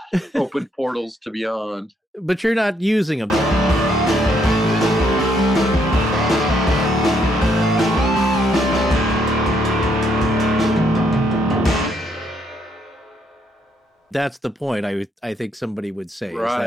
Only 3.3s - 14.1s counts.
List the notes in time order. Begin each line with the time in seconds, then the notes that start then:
3.32 D2 A2 D3 D5, snare, open hi-hat
3.51 B1 D2 A2 D3, kick
3.68 D1 D2 A2 D3, kick, open hi-hat
3.88 D1 F5
4.06 D1 D2 A2 D3 D5, snare, open hi-hat
4.25 G#1 D2 A2 D3 C5, kick
4.43 A1 A2 E3 A3, kick, open hi-hat
4.47 A4
4.63 A1 A4
4.80 A1 A2 E3 A3, snare, open hi-hat
5.00 C2 C3 G3 C4, kick
5.18 C2 C3 G3 C4, open hi-hat
5.37 C2
5.55 C2 C3 G3 C4, snare, open hi-hat
5.74 E2 C3 G3 C4, kick
5.92 D1 D2 A2 D3, kick, open hi-hat
6.11 D1 D5 F#5
6.29 D2 A2 D3 D5 F#5, snare, open hi-hat
6.48 B1 D2 A2 D3 C5 E5, kick
6.67 D1 D2 A2 D3 C5 E5, kick, open hi-hat
6.85 D1 F#5
7.04 D1 D2 A2 D3, snare, open hi-hat
7.23 B1 D2 A2 D3, kick
7.41 A1 A2 E3 A3 C5, kick, open hi-hat
7.59 A1 F5
7.78 A1 A2 E3 A3 G5, snare, open hi-hat
7.96 C2 C3 G3 C4 A5, kick
8.15 C2 C3 G3 C4, open hi-hat
8.35 C2
8.39 G5
8.53 C2 C3 G3 C4 D5, snare, open hi-hat
8.71 C#2 C3 G3 C4 D5, snare
8.90 D1 D2 A2, kick, crash
8.94 D3
9.09 kick, crash
9.27 crash
9.46 kick, crash
9.65 crash
9.82 kick, crash
10.02 crash
10.21 kick, crash
10.40 crash
10.59 snare
10.76 high tom
10.95 high tom
11.13 mid tom
11.31 mid tom
11.50 floor tom
11.65 D1 D2 A2, kick, snare, crash
11.69 D3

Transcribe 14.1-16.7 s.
That's the point. I I think somebody would say Right.